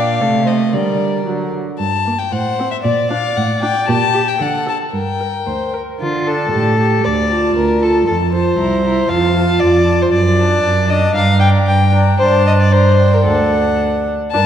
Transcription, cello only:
0.00 0.21 A#2 soft
0.20 0.73 C3 medium
0.72 1.25 D3 soft
1.26 1.58 D3 soft
1.79 2.21 G2 soft
2.32 2.74 A2 soft
2.84 3.25 A#2 medium
3.37 3.77 A2 medium
3.88 4.29 A#2 medium
4.40 4.82 D3 medium
4.93 5.35 G2 soft
5.47 5.89 D2 soft
6.00 6.46 D3 medium
6.53 6.98 A2 soft
7.04 7.49 D2 medium
7.56 8.01 D2 soft
8.07 8.53 F2 medium
8.58 9.04 C2 soft
9.10 9.55 F2 medium
9.61 10.07 F2 medium
10.13 10.58 F#2 medium
10.63 11.09 F#2 medium
11.15 11.61 G2 medium
11.67 12.13 G2 medium
12.20 13.28 G2 medium
13.26 14.13 D2 soft
14.34 14.46 G2 medium

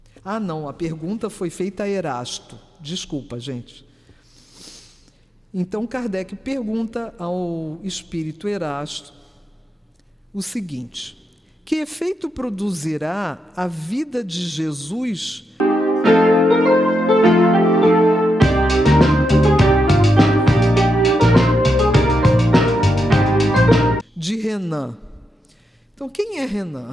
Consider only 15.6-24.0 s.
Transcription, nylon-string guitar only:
15.60 16.05 G#3 medium
15.60 16.06 C4 medium
15.60 16.07 D#4 medium
15.60 16.08 G4 medium
16.05 17.23 F3 medium
16.05 17.24 C4 medium
16.05 17.25 D#4 medium
16.09 17.25 A4 medium
17.24 17.82 F3 soft
17.24 17.84 C4 soft
17.24 17.84 D#4 medium
17.24 17.84 A4 medium
17.83 18.42 F3 medium
17.83 18.41 C4 medium
17.83 18.42 D#4 medium
17.83 18.43 A4 medium
18.42 19.30 C4 medium
18.42 19.32 D#4 medium
18.42 19.31 G4 medium
18.42 19.30 D5 medium
19.30 19.59 D#4 soft
19.30 19.60 G4 soft
19.30 19.59 D5 soft
19.59 20.17 C4 soft
19.59 20.18 D#4 soft
19.59 20.19 G4 medium
19.59 20.20 D5 medium
20.18 20.47 C4 medium
20.18 20.46 D#4 medium
20.18 20.46 G4 medium
20.18 20.49 D5 medium
20.47 21.94 G3 medium
20.47 21.95 D4 medium
20.47 21.96 D#4 medium
20.51 21.93 A#2 soft
21.94 22.52 A#2 soft
21.94 22.54 G3 medium
21.94 22.54 D4 medium
21.94 22.55 D#4 medium
22.53 23.11 A#2 medium
22.53 23.11 G3 medium
22.53 23.12 D4 medium
22.53 23.12 D#4 medium
23.11 24.00 G#2 medium
23.11 24.00 G3 medium
23.11 24.01 C4 medium
23.11 24.00 D#4 medium

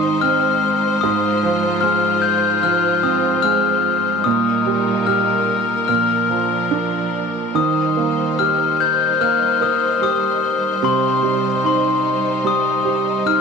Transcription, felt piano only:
0.00 1.00 G#2 medium
0.00 1.05 D#3 medium
0.00 0.19 C4 medium
0.00 1.00 D#4 soft
0.22 1.01 C4 medium
1.03 4.22 G#2 medium
1.43 2.62 F3 medium
1.83 3.40 G#3 medium
2.63 4.21 F3 medium
3.03 4.22 C4 medium
3.44 4.23 G#3 medium
4.26 5.85 A#2 medium
4.66 5.85 G3 medium
5.07 5.86 G4 medium
5.89 7.52 A#2 medium
6.29 7.51 F3 soft
6.71 7.53 D4 medium
7.55 10.79 D#3 medium
7.97 9.19 A#3 soft
8.39 9.98 G4 medium
9.21 10.79 A#3 medium
9.61 10.79 A#4 medium
10.02 10.80 G4 medium
10.83 13.40 C3 medium
11.23 12.43 G3 medium
11.64 13.21 D#4 medium
12.44 13.40 G3 medium
12.85 13.40 G4 medium
13.26 13.40 D#4 soft

